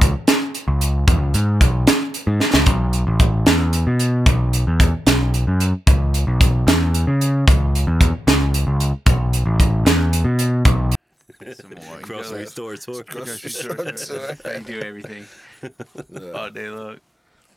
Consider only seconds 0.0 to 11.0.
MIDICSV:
0, 0, Header, 1, 3, 480
1, 0, Start_track
1, 0, Tempo, 531915
1, 971, Time_signature, 6, 3, 24, 8
1, 9884, End_track
2, 0, Start_track
2, 0, Title_t, "Picked electric bass"
2, 0, Program_c, 0, 34
2, 0, Note_on_c, 0, 37, 91
2, 115, Note_off_c, 0, 37, 0
2, 611, Note_on_c, 0, 37, 76
2, 946, Note_off_c, 0, 37, 0
2, 969, Note_on_c, 0, 40, 99
2, 1086, Note_off_c, 0, 40, 0
2, 1086, Note_on_c, 0, 37, 69
2, 1200, Note_off_c, 0, 37, 0
2, 1212, Note_on_c, 0, 44, 75
2, 1435, Note_off_c, 0, 44, 0
2, 1449, Note_on_c, 0, 35, 71
2, 1674, Note_off_c, 0, 35, 0
2, 2049, Note_on_c, 0, 44, 76
2, 2162, Note_off_c, 0, 44, 0
2, 2290, Note_on_c, 0, 37, 78
2, 2403, Note_off_c, 0, 37, 0
2, 2407, Note_on_c, 0, 35, 85
2, 2745, Note_off_c, 0, 35, 0
2, 2769, Note_on_c, 0, 33, 72
2, 3106, Note_off_c, 0, 33, 0
2, 3125, Note_on_c, 0, 40, 72
2, 3464, Note_off_c, 0, 40, 0
2, 3491, Note_on_c, 0, 47, 66
2, 3828, Note_off_c, 0, 47, 0
2, 3847, Note_on_c, 0, 35, 80
2, 4186, Note_off_c, 0, 35, 0
2, 4215, Note_on_c, 0, 40, 68
2, 4439, Note_off_c, 0, 40, 0
2, 4572, Note_on_c, 0, 35, 75
2, 4909, Note_off_c, 0, 35, 0
2, 4939, Note_on_c, 0, 42, 64
2, 5161, Note_off_c, 0, 42, 0
2, 5298, Note_on_c, 0, 37, 92
2, 5633, Note_off_c, 0, 37, 0
2, 5658, Note_on_c, 0, 35, 74
2, 5993, Note_off_c, 0, 35, 0
2, 6018, Note_on_c, 0, 40, 83
2, 6353, Note_off_c, 0, 40, 0
2, 6383, Note_on_c, 0, 49, 70
2, 6716, Note_off_c, 0, 49, 0
2, 6746, Note_on_c, 0, 37, 88
2, 7078, Note_off_c, 0, 37, 0
2, 7104, Note_on_c, 0, 40, 68
2, 7325, Note_off_c, 0, 40, 0
2, 7465, Note_on_c, 0, 37, 83
2, 7797, Note_off_c, 0, 37, 0
2, 7823, Note_on_c, 0, 37, 66
2, 8044, Note_off_c, 0, 37, 0
2, 8180, Note_on_c, 0, 35, 89
2, 8514, Note_off_c, 0, 35, 0
2, 8532, Note_on_c, 0, 33, 81
2, 8870, Note_off_c, 0, 33, 0
2, 8891, Note_on_c, 0, 40, 78
2, 9229, Note_off_c, 0, 40, 0
2, 9245, Note_on_c, 0, 47, 73
2, 9586, Note_off_c, 0, 47, 0
2, 9612, Note_on_c, 0, 35, 93
2, 9884, Note_off_c, 0, 35, 0
2, 9884, End_track
3, 0, Start_track
3, 0, Title_t, "Drums"
3, 13, Note_on_c, 9, 36, 77
3, 14, Note_on_c, 9, 42, 60
3, 104, Note_off_c, 9, 36, 0
3, 104, Note_off_c, 9, 42, 0
3, 248, Note_on_c, 9, 42, 65
3, 251, Note_on_c, 9, 38, 89
3, 338, Note_off_c, 9, 42, 0
3, 342, Note_off_c, 9, 38, 0
3, 492, Note_on_c, 9, 42, 50
3, 582, Note_off_c, 9, 42, 0
3, 733, Note_on_c, 9, 42, 56
3, 823, Note_off_c, 9, 42, 0
3, 971, Note_on_c, 9, 42, 67
3, 972, Note_on_c, 9, 36, 95
3, 1061, Note_off_c, 9, 42, 0
3, 1062, Note_off_c, 9, 36, 0
3, 1209, Note_on_c, 9, 42, 56
3, 1300, Note_off_c, 9, 42, 0
3, 1452, Note_on_c, 9, 36, 73
3, 1453, Note_on_c, 9, 42, 61
3, 1542, Note_off_c, 9, 36, 0
3, 1543, Note_off_c, 9, 42, 0
3, 1688, Note_on_c, 9, 42, 76
3, 1692, Note_on_c, 9, 38, 96
3, 1778, Note_off_c, 9, 42, 0
3, 1782, Note_off_c, 9, 38, 0
3, 1932, Note_on_c, 9, 42, 57
3, 2022, Note_off_c, 9, 42, 0
3, 2169, Note_on_c, 9, 38, 49
3, 2259, Note_off_c, 9, 38, 0
3, 2289, Note_on_c, 9, 38, 74
3, 2379, Note_off_c, 9, 38, 0
3, 2401, Note_on_c, 9, 42, 62
3, 2406, Note_on_c, 9, 36, 87
3, 2491, Note_off_c, 9, 42, 0
3, 2496, Note_off_c, 9, 36, 0
3, 2644, Note_on_c, 9, 42, 50
3, 2734, Note_off_c, 9, 42, 0
3, 2884, Note_on_c, 9, 42, 50
3, 2886, Note_on_c, 9, 36, 67
3, 2974, Note_off_c, 9, 42, 0
3, 2976, Note_off_c, 9, 36, 0
3, 3124, Note_on_c, 9, 42, 64
3, 3128, Note_on_c, 9, 38, 93
3, 3214, Note_off_c, 9, 42, 0
3, 3218, Note_off_c, 9, 38, 0
3, 3365, Note_on_c, 9, 42, 54
3, 3455, Note_off_c, 9, 42, 0
3, 3605, Note_on_c, 9, 42, 48
3, 3695, Note_off_c, 9, 42, 0
3, 3846, Note_on_c, 9, 36, 91
3, 3846, Note_on_c, 9, 42, 59
3, 3936, Note_off_c, 9, 42, 0
3, 3937, Note_off_c, 9, 36, 0
3, 4090, Note_on_c, 9, 42, 47
3, 4180, Note_off_c, 9, 42, 0
3, 4330, Note_on_c, 9, 36, 70
3, 4332, Note_on_c, 9, 42, 57
3, 4420, Note_off_c, 9, 36, 0
3, 4422, Note_off_c, 9, 42, 0
3, 4571, Note_on_c, 9, 42, 69
3, 4575, Note_on_c, 9, 38, 80
3, 4661, Note_off_c, 9, 42, 0
3, 4665, Note_off_c, 9, 38, 0
3, 4818, Note_on_c, 9, 42, 50
3, 4908, Note_off_c, 9, 42, 0
3, 5057, Note_on_c, 9, 42, 55
3, 5147, Note_off_c, 9, 42, 0
3, 5299, Note_on_c, 9, 36, 88
3, 5299, Note_on_c, 9, 42, 65
3, 5389, Note_off_c, 9, 36, 0
3, 5389, Note_off_c, 9, 42, 0
3, 5542, Note_on_c, 9, 42, 54
3, 5633, Note_off_c, 9, 42, 0
3, 5782, Note_on_c, 9, 36, 74
3, 5784, Note_on_c, 9, 42, 59
3, 5872, Note_off_c, 9, 36, 0
3, 5875, Note_off_c, 9, 42, 0
3, 6026, Note_on_c, 9, 42, 77
3, 6029, Note_on_c, 9, 38, 91
3, 6116, Note_off_c, 9, 42, 0
3, 6119, Note_off_c, 9, 38, 0
3, 6266, Note_on_c, 9, 42, 56
3, 6356, Note_off_c, 9, 42, 0
3, 6508, Note_on_c, 9, 42, 49
3, 6599, Note_off_c, 9, 42, 0
3, 6746, Note_on_c, 9, 36, 96
3, 6747, Note_on_c, 9, 42, 61
3, 6836, Note_off_c, 9, 36, 0
3, 6838, Note_off_c, 9, 42, 0
3, 6996, Note_on_c, 9, 42, 47
3, 7086, Note_off_c, 9, 42, 0
3, 7225, Note_on_c, 9, 36, 65
3, 7226, Note_on_c, 9, 42, 57
3, 7315, Note_off_c, 9, 36, 0
3, 7317, Note_off_c, 9, 42, 0
3, 7468, Note_on_c, 9, 42, 65
3, 7472, Note_on_c, 9, 38, 83
3, 7558, Note_off_c, 9, 42, 0
3, 7562, Note_off_c, 9, 38, 0
3, 7708, Note_on_c, 9, 42, 52
3, 7798, Note_off_c, 9, 42, 0
3, 7944, Note_on_c, 9, 42, 52
3, 8034, Note_off_c, 9, 42, 0
3, 8178, Note_on_c, 9, 42, 71
3, 8181, Note_on_c, 9, 36, 92
3, 8268, Note_off_c, 9, 42, 0
3, 8271, Note_off_c, 9, 36, 0
3, 8422, Note_on_c, 9, 42, 44
3, 8512, Note_off_c, 9, 42, 0
3, 8660, Note_on_c, 9, 36, 66
3, 8661, Note_on_c, 9, 42, 57
3, 8750, Note_off_c, 9, 36, 0
3, 8751, Note_off_c, 9, 42, 0
3, 8900, Note_on_c, 9, 42, 64
3, 8903, Note_on_c, 9, 38, 92
3, 8990, Note_off_c, 9, 42, 0
3, 8994, Note_off_c, 9, 38, 0
3, 9141, Note_on_c, 9, 42, 59
3, 9231, Note_off_c, 9, 42, 0
3, 9374, Note_on_c, 9, 42, 56
3, 9464, Note_off_c, 9, 42, 0
3, 9611, Note_on_c, 9, 42, 72
3, 9614, Note_on_c, 9, 36, 98
3, 9702, Note_off_c, 9, 42, 0
3, 9704, Note_off_c, 9, 36, 0
3, 9850, Note_on_c, 9, 42, 53
3, 9884, Note_off_c, 9, 42, 0
3, 9884, End_track
0, 0, End_of_file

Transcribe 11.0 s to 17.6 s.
Get some more. Grocery like, store tour. grocery store. tour. I do everything all day long.